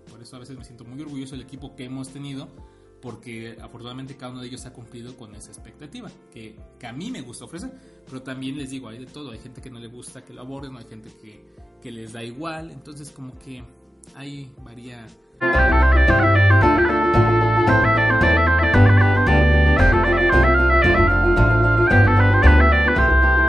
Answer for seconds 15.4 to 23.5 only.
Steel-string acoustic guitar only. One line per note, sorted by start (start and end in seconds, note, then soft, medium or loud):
15.42 15.52 F3 soft
15.42 15.53 A3 soft
15.42 15.52 C4 medium
15.42 15.54 F4 soft
15.53 15.68 C3 medium
15.53 15.68 G3 medium
15.53 15.68 C4 loud
15.53 15.68 E4 medium
15.53 15.66 G4 medium
15.67 15.79 C4 soft
15.67 15.80 E4 soft
15.67 15.80 G4 medium
15.79 15.95 G3 medium
15.79 15.95 C4 medium
15.79 15.94 E4 medium
15.79 15.92 G4 medium
15.93 16.06 C4 soft
15.93 16.07 E4 soft
15.93 16.07 G4 soft
16.07 16.22 C3 medium
16.07 16.22 G3 medium
16.07 16.22 C4 medium
16.07 16.22 E4 loud
16.07 16.20 G4 medium
16.21 16.35 C4 soft
16.21 16.35 E4 medium
16.21 16.34 G4 soft
16.36 16.50 G3 medium
16.36 16.50 C4 soft
16.36 16.50 E4 medium
16.36 16.49 G4 soft
16.50 16.63 C4 soft
16.50 16.62 E4 soft
16.50 16.62 G4 medium
16.62 16.76 D3 medium
16.62 16.76 A3 medium
16.62 16.76 D4 medium
16.62 16.76 F4 medium
16.62 16.75 A4 medium
16.76 16.87 D4 soft
16.76 16.88 F4 medium
16.76 16.88 A4 medium
16.89 17.03 A3 medium
16.89 17.03 D4 medium
16.89 17.02 F4 medium
16.89 17.01 A4 medium
17.03 17.13 D4 soft
17.03 17.14 F4 medium
17.03 17.15 A4 medium
17.13 17.28 D3 medium
17.13 17.29 A3 medium
17.13 17.29 D4 medium
17.13 17.27 F4 loud
17.13 17.26 A4 medium
17.28 17.40 D4 soft
17.28 17.40 F4 medium
17.28 17.40 A4 medium
17.40 17.55 A3 soft
17.40 17.55 D4 medium
17.40 17.55 F4 medium
17.40 17.55 A4 medium
17.56 17.67 D4 soft
17.56 17.68 F4 medium
17.56 17.67 A4 medium
17.66 17.81 A2 medium
17.66 17.82 E3 medium
17.66 17.82 A3 medium
17.66 17.82 C4 loud
17.66 17.81 E4 medium
17.66 17.81 A4 medium
17.82 17.93 A3 soft
17.82 17.94 C4 soft
17.82 17.94 E4 medium
17.82 17.94 A4 medium
17.94 18.08 A3 medium
17.94 18.08 C4 medium
17.94 18.07 E4 medium
17.94 18.06 A4 medium
18.07 18.20 A3 soft
18.07 18.20 C4 medium
18.07 18.20 E4 soft
18.07 18.20 A4 medium
18.21 18.35 A2 loud
18.21 18.35 E3 loud
18.21 18.34 A3 medium
18.21 18.34 C4 loud
18.21 18.33 E4 medium
18.21 18.32 A4 medium
18.33 18.44 A3 soft
18.33 18.44 C4 soft
18.33 18.45 E4 soft
18.33 18.46 A4 medium
18.45 18.60 A3 medium
18.45 18.61 C4 soft
18.45 18.60 E4 medium
18.45 18.59 A4 medium
18.60 18.74 A3 soft
18.60 18.74 C4 soft
18.60 18.73 E4 medium
18.60 18.73 A4 soft
18.73 18.88 G2 medium
18.73 18.88 D3 medium
18.73 18.88 G3 medium
18.73 18.88 B3 loud
18.73 18.87 D4 medium
18.73 18.87 G4 medium
18.88 18.99 D4 medium
18.88 19.00 G4 soft
18.99 19.14 G3 medium
18.99 19.14 B3 medium
18.99 19.14 D4 medium
18.99 19.13 G4 medium
19.14 19.26 G3 soft
19.14 19.26 B3 soft
19.14 19.27 D4 medium
19.14 19.27 G4 medium
19.26 19.41 G2 medium
19.26 19.41 D3 medium
19.26 19.41 G3 medium
19.26 19.41 B3 medium
19.26 19.40 D4 medium
19.26 19.40 G4 medium
19.41 19.50 G3 soft
19.41 19.51 B3 soft
19.41 19.52 D4 medium
19.41 19.52 G4 medium
19.51 19.66 G3 soft
19.51 19.66 B3 medium
19.51 19.65 D4 medium
19.51 19.64 G4 medium
19.66 19.78 G3 soft
19.66 19.79 B3 medium
19.66 19.79 D4 medium
19.66 19.79 G4 medium
19.78 19.93 F2 medium
19.78 19.93 C3 medium
19.78 19.93 G3 medium
19.78 19.92 A3 medium
19.78 19.92 C4 loud
19.78 19.91 F4 loud
19.92 20.04 G3 soft
19.92 20.04 A3 medium
19.92 20.05 C4 soft
19.92 20.05 F4 medium
20.05 20.20 G3 medium
20.05 20.20 A3 medium
20.05 20.19 C4 medium
20.05 20.19 F4 medium
20.20 20.32 G3 soft
20.20 20.32 A3 soft
20.20 20.32 C4 soft
20.20 20.32 F4 medium
20.32 20.46 F2 medium
20.32 20.47 C3 medium
20.32 20.46 G3 medium
20.32 20.46 A3 medium
20.32 20.45 C4 loud
20.32 20.44 F4 loud
20.45 20.57 G3 soft
20.45 20.57 A3 soft
20.45 20.58 C4 soft
20.45 20.58 F4 medium
20.58 20.72 G3 medium
20.58 20.73 A3 medium
20.58 20.72 C4 medium
20.58 20.71 F4 medium
20.72 20.84 G3 soft
20.72 20.84 A3 soft
20.72 20.85 C4 medium
20.72 20.85 F4 soft
20.84 20.99 F2 medium
20.84 20.99 D3 medium
20.84 20.98 F3 medium
20.84 20.97 A3 loud
20.84 20.97 D4 medium
20.84 20.96 F4 loud
20.97 21.08 F3 soft
20.97 21.09 A3 soft
20.97 21.09 D4 medium
20.97 21.10 F4 medium
21.09 21.25 F3 medium
21.09 21.24 A3 medium
21.09 21.24 D4 medium
21.09 21.23 F4 medium
21.24 21.35 F3 soft
21.24 21.36 A3 soft
21.24 21.36 D4 medium
21.24 21.36 F4 medium
21.36 21.51 F2 loud
21.36 21.51 D3 medium
21.36 21.50 F3 loud
21.36 21.49 A3 medium
21.36 21.49 D4 loud
21.36 21.48 F4 loud
21.49 21.61 F3 medium
21.49 21.62 A3 medium
21.49 21.63 D4 medium
21.49 21.63 F4 medium
21.62 21.78 F3 medium
21.62 21.77 A3 medium
21.62 21.77 D4 medium
21.62 21.76 F4 medium
21.77 21.89 F3 soft
21.77 21.90 A3 soft
21.77 21.90 D4 medium
21.77 21.90 F4 medium
21.89 22.04 G2 medium
21.89 22.05 D3 medium
21.89 22.05 F3 medium
21.89 22.03 B3 medium
21.89 22.03 D4 medium
21.89 22.02 G4 loud
22.04 22.14 F3 soft
22.04 22.15 B3 soft
22.04 22.16 D4 medium
22.16 22.31 F3 medium
22.16 22.31 B3 medium
22.16 22.30 D4 medium
22.16 22.29 G4 medium
22.30 22.42 F3 soft
22.30 22.42 B3 soft
22.30 22.42 D4 medium
22.30 22.42 G4 medium
22.43 22.58 G2 medium
22.43 22.58 D3 medium
22.43 22.57 F3 medium
22.43 22.56 B3 medium
22.43 22.56 D4 loud
22.43 22.55 G4 loud
22.56 22.68 F3 soft
22.56 22.68 B3 medium
22.56 22.70 D4 soft
22.56 22.69 G4 medium
22.69 22.84 F3 medium
22.69 22.84 B3 medium
22.69 22.83 D4 medium
22.69 22.82 G4 soft
22.83 22.95 F3 soft
22.83 22.96 B3 medium
22.83 22.96 D4 soft
22.83 22.96 G4 medium
22.95 23.10 C3 medium
22.95 23.10 E3 medium
22.95 23.10 A3 medium
22.95 23.08 E4 medium
22.95 23.07 G4 loud
23.08 23.21 A3 soft
23.08 23.21 E4 medium
23.08 23.22 G4 medium
23.21 23.36 E3 medium
23.21 23.37 A3 medium
23.21 23.36 E4 medium
23.21 23.35 G4 medium
23.36 23.48 A3 medium
23.36 23.47 E4 medium
23.36 23.48 G4 medium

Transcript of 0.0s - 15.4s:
Por eso a veces me siento muy orgulloso del equipo que hemos tenido porque afortunadamente cada uno de ellos ha cumplido con esa expectativa que, que, a mí me gusta ofrecer. Pero también les digo, hay de todo, hay gente que no le gusta que lo aborden, hay gente que, que les da igual, entonces como que ahí varía,